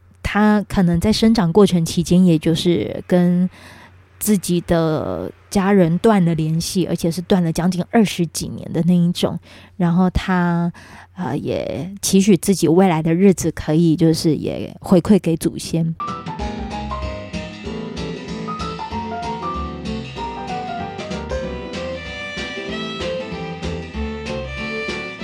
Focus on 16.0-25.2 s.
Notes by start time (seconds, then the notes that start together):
Already playing: E3 A3 B3
16.07 G1 G3 B3 E4 G4 E6, hi-hat pedal, mid tom
16.26 A5, high tom
16.38 G#1 C3 G#3 A#3 C4 D#4 A#4 G#5, kick, snare, crash
16.58 G5, kick
16.70 C2 G#3 C4 D#4 A#4 G#5, kick, hi-hat pedal, ride
16.90 D#5 C6, ride
17.01 G2 G#3 C4 D#4 A#4, kick, ride
17.33 G#2 G#3 C4 D#4 A#4, kick, hi-hat pedal, ride
17.52 ride
17.64 A2 C#3 E3 G3 B3 C#4 E4 A4, kick, ride
17.96 B2 E3 G3 C#4 E4 A4, kick, hi-hat pedal, ride
18.15 C#3 G3 B3, ride
18.27 A2 E3 G3 C#4 E4 A4, kick, ride
18.48 D#6
18.59 G2 E3 G3 C#4 E4 A4 E6, kick, hi-hat pedal, ride
18.78 A5, muted upright bass stroke, ride
18.90 F#2 D3 A3 C4 F#4 A4 A#5, kick, ride
19.11 F5
19.22 E2 D3 A3 C4 F#4 A4 A#5, kick, hi-hat pedal, ride
19.40 E3 F#3 C4 D6, ride
19.53 D2 D3 A3 C4 F#4 A4, kick, ride
19.85 C2 D3 A3 C4 F#4 A4, kick, hi-hat pedal, ride
20.04 ride
20.16 B1 D3 G3 B3 D4 G4 A#5, kick, ride
20.37 G5
20.47 A1 D3 G3 B3 D4 G4 F#5, kick, hi-hat pedal, ride
20.67 F5, ride
20.79 G1 D3 G3 B3 D4 G4 G5
20.98 D#5, snare
21.10 D2 D3 G3 B3 D4 G4 A#4, snare, hi-hat pedal
21.30 C5, kick, crash
21.41 C2 C3 F#3 G3 A#3 B3 C#4 D#4 E4 G4 B4, kick
21.61 G3 B3 C4 D4 E4, muted upright bass stroke
21.73 E2 C3 G3 B3 E4 G4 C5, kick, snare, hi-hat pedal, ride
21.93 D5, ride
22.05 G2 C3 G3 B3 E4 G4, kick, ride
22.36 B2 C3 G3 B3 E4 G4, kick, snare, hi-hat pedal, ride
22.55 G3 A3 C4 E4 G4, ride
22.67 A2 E3 G3 C4 E4 A4 E5, kick, ride
22.99 G2 E3 G3 C4 E4 A4 C5, kick, snare, hi-hat pedal, ride
23.18 G3 A3 C4 E4 G4 A4, ride
23.30 F2 E3 G3 C4 E4 G4 A4, kick, ride
23.61 E2 E3 G3 A3 C4 E4 G4 A4, kick, snare, hi-hat pedal, ride
23.82 ride
23.93 D2 D3 A3 C4 F#4 A4, kick, ride
24.25 C2 D3 A3 C4 F#4 A4 C5, kick, snare, hi-hat pedal, ride
24.46 D5
24.57 B1 D3 A3 C4 F#4 A4, kick, ride
24.88 A1 D3 F#3 A3 C4 D4 F#4 A4, kick, snare, hi-hat pedal, ride
25.07 ride
25.19 G1 C3 G#3 A#3 C#4 D#4 F#4, kick, ride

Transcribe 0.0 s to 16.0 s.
他可能在生长过程期间，也就是跟自己的家人断了联系，而且是断了将近二十几年的那一种，然后他。啊、呃，也期许自己未来的日子可以，就是也回馈给祖先。